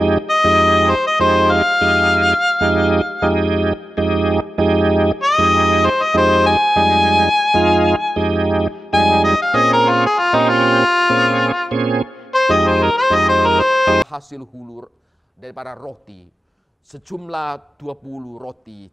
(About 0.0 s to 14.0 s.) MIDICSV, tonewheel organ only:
0, 0, Header, 1, 2, 480
1, 0, Start_track
1, 0, Key_signature, -4, "minor"
1, 0, Tempo, 618557
1, 1649, Time_signature, 4, 2, 24, 8
1, 10881, End_track
2, 0, Start_track
2, 0, Title_t, "Tonewheel organ"
2, 0, Program_c, 0, 16
2, 0, Note_on_c, 0, 41, 95
2, 0, Note_on_c, 0, 56, 85
2, 0, Note_on_c, 0, 63, 80
2, 0, Note_on_c, 0, 67, 90
2, 138, Note_off_c, 0, 41, 0
2, 138, Note_off_c, 0, 56, 0
2, 141, Note_off_c, 0, 63, 0
2, 142, Note_off_c, 0, 67, 0
2, 341, Note_on_c, 0, 41, 78
2, 345, Note_on_c, 0, 56, 72
2, 350, Note_on_c, 0, 67, 91
2, 351, Note_on_c, 0, 63, 68
2, 735, Note_off_c, 0, 41, 0
2, 737, Note_off_c, 0, 56, 0
2, 740, Note_off_c, 0, 63, 0
2, 740, Note_off_c, 0, 67, 0
2, 927, Note_on_c, 0, 41, 73
2, 929, Note_on_c, 0, 56, 58
2, 934, Note_on_c, 0, 63, 63
2, 940, Note_on_c, 0, 67, 75
2, 1256, Note_off_c, 0, 41, 0
2, 1258, Note_off_c, 0, 56, 0
2, 1260, Note_off_c, 0, 63, 0
2, 1263, Note_off_c, 0, 67, 0
2, 1405, Note_on_c, 0, 41, 60
2, 1405, Note_on_c, 0, 56, 55
2, 1407, Note_on_c, 0, 63, 61
2, 1410, Note_on_c, 0, 67, 67
2, 1815, Note_off_c, 0, 41, 0
2, 1815, Note_off_c, 0, 56, 0
2, 1816, Note_off_c, 0, 63, 0
2, 1818, Note_off_c, 0, 67, 0
2, 2024, Note_on_c, 0, 41, 91
2, 2026, Note_on_c, 0, 56, 78
2, 2031, Note_on_c, 0, 63, 78
2, 2033, Note_on_c, 0, 67, 93
2, 2336, Note_off_c, 0, 41, 0
2, 2337, Note_off_c, 0, 56, 0
2, 2340, Note_off_c, 0, 63, 0
2, 2341, Note_off_c, 0, 67, 0
2, 2499, Note_on_c, 0, 41, 78
2, 2500, Note_on_c, 0, 56, 67
2, 2503, Note_on_c, 0, 63, 79
2, 2508, Note_on_c, 0, 67, 86
2, 2894, Note_off_c, 0, 41, 0
2, 2895, Note_off_c, 0, 56, 0
2, 2896, Note_off_c, 0, 63, 0
2, 2899, Note_off_c, 0, 67, 0
2, 3082, Note_on_c, 0, 56, 73
2, 3084, Note_on_c, 0, 41, 75
2, 3087, Note_on_c, 0, 67, 88
2, 3088, Note_on_c, 0, 63, 78
2, 3414, Note_off_c, 0, 56, 0
2, 3415, Note_off_c, 0, 41, 0
2, 3417, Note_off_c, 0, 63, 0
2, 3417, Note_off_c, 0, 67, 0
2, 3554, Note_on_c, 0, 41, 96
2, 3557, Note_on_c, 0, 56, 88
2, 3557, Note_on_c, 0, 63, 92
2, 3563, Note_on_c, 0, 67, 103
2, 3970, Note_off_c, 0, 41, 0
2, 3972, Note_off_c, 0, 56, 0
2, 3972, Note_off_c, 0, 63, 0
2, 3975, Note_off_c, 0, 67, 0
2, 4173, Note_on_c, 0, 41, 90
2, 4177, Note_on_c, 0, 63, 77
2, 4179, Note_on_c, 0, 56, 72
2, 4181, Note_on_c, 0, 67, 88
2, 4572, Note_off_c, 0, 41, 0
2, 4574, Note_off_c, 0, 63, 0
2, 4575, Note_off_c, 0, 56, 0
2, 4575, Note_off_c, 0, 67, 0
2, 4764, Note_on_c, 0, 41, 71
2, 4766, Note_on_c, 0, 56, 67
2, 4767, Note_on_c, 0, 63, 70
2, 4775, Note_on_c, 0, 67, 81
2, 5096, Note_off_c, 0, 41, 0
2, 5096, Note_off_c, 0, 56, 0
2, 5097, Note_off_c, 0, 63, 0
2, 5101, Note_off_c, 0, 67, 0
2, 5245, Note_on_c, 0, 41, 69
2, 5245, Note_on_c, 0, 56, 58
2, 5249, Note_on_c, 0, 63, 57
2, 5250, Note_on_c, 0, 55, 78
2, 5656, Note_off_c, 0, 41, 0
2, 5656, Note_off_c, 0, 56, 0
2, 5658, Note_off_c, 0, 63, 0
2, 5659, Note_off_c, 0, 55, 0
2, 5850, Note_on_c, 0, 56, 78
2, 5851, Note_on_c, 0, 41, 86
2, 5858, Note_on_c, 0, 63, 74
2, 5863, Note_on_c, 0, 65, 90
2, 6170, Note_off_c, 0, 41, 0
2, 6170, Note_off_c, 0, 56, 0
2, 6174, Note_off_c, 0, 63, 0
2, 6176, Note_off_c, 0, 65, 0
2, 6334, Note_on_c, 0, 41, 74
2, 6334, Note_on_c, 0, 56, 76
2, 6334, Note_on_c, 0, 63, 65
2, 6338, Note_on_c, 0, 67, 82
2, 6732, Note_off_c, 0, 41, 0
2, 6733, Note_off_c, 0, 56, 0
2, 6733, Note_off_c, 0, 63, 0
2, 6734, Note_off_c, 0, 67, 0
2, 6927, Note_on_c, 0, 56, 67
2, 6929, Note_on_c, 0, 41, 66
2, 6929, Note_on_c, 0, 63, 60
2, 6934, Note_on_c, 0, 55, 75
2, 7257, Note_off_c, 0, 56, 0
2, 7258, Note_off_c, 0, 41, 0
2, 7258, Note_off_c, 0, 63, 0
2, 7261, Note_off_c, 0, 55, 0
2, 7400, Note_on_c, 0, 60, 71
2, 7401, Note_on_c, 0, 46, 72
2, 7404, Note_on_c, 0, 61, 68
2, 7407, Note_on_c, 0, 68, 84
2, 7814, Note_off_c, 0, 46, 0
2, 7814, Note_off_c, 0, 60, 0
2, 7816, Note_off_c, 0, 61, 0
2, 7817, Note_off_c, 0, 68, 0
2, 8017, Note_on_c, 0, 46, 83
2, 8023, Note_on_c, 0, 60, 69
2, 8023, Note_on_c, 0, 61, 71
2, 8028, Note_on_c, 0, 67, 86
2, 8414, Note_off_c, 0, 46, 0
2, 8417, Note_off_c, 0, 60, 0
2, 8417, Note_off_c, 0, 61, 0
2, 8419, Note_off_c, 0, 67, 0
2, 8610, Note_on_c, 0, 46, 66
2, 8610, Note_on_c, 0, 60, 62
2, 8613, Note_on_c, 0, 68, 79
2, 8618, Note_on_c, 0, 61, 58
2, 8939, Note_off_c, 0, 46, 0
2, 8939, Note_off_c, 0, 60, 0
2, 8940, Note_off_c, 0, 68, 0
2, 8942, Note_off_c, 0, 61, 0
2, 9087, Note_on_c, 0, 60, 72
2, 9088, Note_on_c, 0, 46, 76
2, 9088, Note_on_c, 0, 61, 81
2, 9092, Note_on_c, 0, 68, 88
2, 9328, Note_off_c, 0, 60, 0
2, 9329, Note_off_c, 0, 46, 0
2, 9329, Note_off_c, 0, 61, 0
2, 9331, Note_off_c, 0, 68, 0
2, 9691, Note_on_c, 0, 41, 70
2, 9695, Note_on_c, 0, 56, 67
2, 9697, Note_on_c, 0, 63, 63
2, 9700, Note_on_c, 0, 67, 83
2, 10010, Note_off_c, 0, 41, 0
2, 10012, Note_off_c, 0, 56, 0
2, 10013, Note_off_c, 0, 63, 0
2, 10015, Note_off_c, 0, 67, 0
2, 10167, Note_on_c, 0, 41, 67
2, 10169, Note_on_c, 0, 56, 63
2, 10172, Note_on_c, 0, 63, 62
2, 10177, Note_on_c, 0, 67, 67
2, 10568, Note_off_c, 0, 41, 0
2, 10569, Note_off_c, 0, 56, 0
2, 10571, Note_off_c, 0, 63, 0
2, 10573, Note_off_c, 0, 67, 0
2, 10763, Note_on_c, 0, 41, 74
2, 10765, Note_on_c, 0, 56, 63
2, 10767, Note_on_c, 0, 63, 71
2, 10769, Note_on_c, 0, 67, 75
2, 10881, Note_off_c, 0, 41, 0
2, 10881, Note_off_c, 0, 56, 0
2, 10881, Note_off_c, 0, 63, 0
2, 10881, Note_off_c, 0, 67, 0
2, 10881, End_track
0, 0, End_of_file